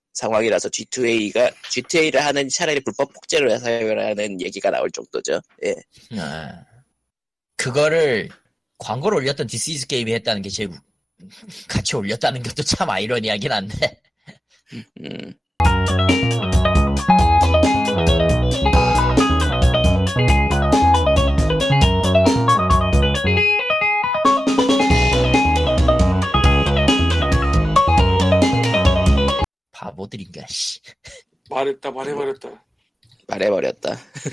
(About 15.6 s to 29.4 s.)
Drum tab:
CC |--------------|--------------|x-------------|--------------|
RD |--------------|--------------|--------------|--------------|
HH |x-x-x-x-x-x-x-|x-x-x-x-x-x-x-|--x-x-x-x-x-x-|x-x-x-x-x-x-x-|
SD |----o---------|--o-o-------o-|----o-----o---|----o---o-o-o-|
BD |o-------o-o---|o-------o-o---|o-------o-o---|o-------o-o---|

CC |--------------|--------------|x-------------|--------------|
RD |--------------|--------------|--x-x-x-x-x-x-|x-x-x-x-x-x-x-|
HH |x-x-x-x-x-x-x-|--------------|--------------|--------------|
SD |----o---------|--------o-oooo|--o-o---o-o---|----o-o-------|
BD |o-------o-o---|--------------|o-------o-o---|o-------o-o---|

CC |--------------|
RD |x-x-x-x-x-x-x-|
HH |--------------|
SD |----o-o-o-o---|
BD |o-------o-o---|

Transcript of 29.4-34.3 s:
바보들인가 씨. 말했다 말해버렸다 말해버렸다.